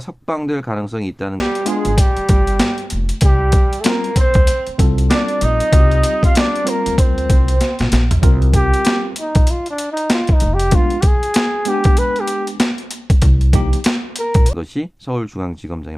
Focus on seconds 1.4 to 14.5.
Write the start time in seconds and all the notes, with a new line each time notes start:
Already playing: G3 G4
1.55 closed hi-hat
1.64 G#3 B3 D4 F4 G#4, closed hi-hat
1.85 G#1, closed hi-hat
1.96 G3 G4, kick, closed hi-hat
2.17 muted upright bass stroke, closed hi-hat
2.29 G1, kick, closed hi-hat
2.47 closed hi-hat
2.59 snare, closed hi-hat
2.78 closed hi-hat
2.90 F1, closed hi-hat
3.09 closed hi-hat
3.21 C2 G3 G4, kick, closed hi-hat
3.52 kick, closed hi-hat
3.73 closed hi-hat
3.80 A3 A4
3.84 G3 A#3 C4 F4 A#4, snare, closed hi-hat
4.04 closed hi-hat
4.16 C4 C5, kick, closed hi-hat
4.34 D2, kick, closed hi-hat
4.47 closed hi-hat
4.67 muted upright bass stroke, closed hi-hat
4.78 C2 G3 C4 F4 A4, kick, closed hi-hat
4.98 closed hi-hat
5.10 D4 D5, snare, closed hi-hat
5.28 closed hi-hat
5.41 A#1 D#4 D#5, closed hi-hat
5.60 closed hi-hat
5.72 C2 G3 C4 F4 F#4, kick, closed hi-hat
5.80 G4
5.91 closed hi-hat
6.03 closed hi-hat
6.23 F4 F5, kick, closed hi-hat
6.35 D4 D5, snare, closed hi-hat
6.56 closed hi-hat
6.65 G3 A#3 C4 F4 A#4, closed hi-hat
6.69 A#4
6.86 D2, closed hi-hat
6.98 C4 C5, kick, closed hi-hat
7.18 closed hi-hat
7.30 C2, kick, closed hi-hat
7.48 closed hi-hat
7.61 snare, closed hi-hat
7.79 A#1, snare, closed hi-hat
7.92 A#1, snare, closed hi-hat
8.11 closed hi-hat, floor tom
8.22 C2 G3 C4 F4 A#4, kick, closed hi-hat
8.42 closed hi-hat
8.54 G4, kick, closed hi-hat
8.74 closed hi-hat
8.85 snare, closed hi-hat
9.16 D#4, closed hi-hat
9.35 A#1, kick, closed hi-hat
9.47 closed hi-hat
9.51 F4
9.66 closed hi-hat
9.70 D4
9.78 closed hi-hat
9.92 D#4
9.97 closed hi-hat
10.10 F4, snare, closed hi-hat
10.27 kick, closed hi-hat
10.33 D#4
10.40 F1, closed hi-hat
10.54 G4
10.59 closed hi-hat
10.71 G#3 B3 D4 F4, kick, closed hi-hat
10.75 F4
10.90 closed hi-hat
11.01 G4, kick, closed hi-hat
11.07 G#4
11.23 closed hi-hat
11.34 snare, closed hi-hat
11.65 G#3 B3 D4 G4, closed hi-hat
11.74 G#5
11.84 kick, closed hi-hat
11.97 B4, closed hi-hat
12.16 closed hi-hat
12.20 G4
12.27 closed hi-hat
12.47 closed hi-hat
12.60 snare, closed hi-hat
12.78 closed hi-hat
12.91 closed hi-hat
13.10 kick, closed hi-hat
13.22 C2, kick, closed hi-hat
13.41 closed hi-hat
13.53 F3 A#3 D#4 G4, kick, closed hi-hat
13.73 closed hi-hat
13.84 snare, closed hi-hat
14.16 A#4, closed hi-hat
14.34 A#1, kick, closed hi-hat
14.46 closed hi-hat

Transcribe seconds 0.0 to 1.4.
석방될 가능성이 있다는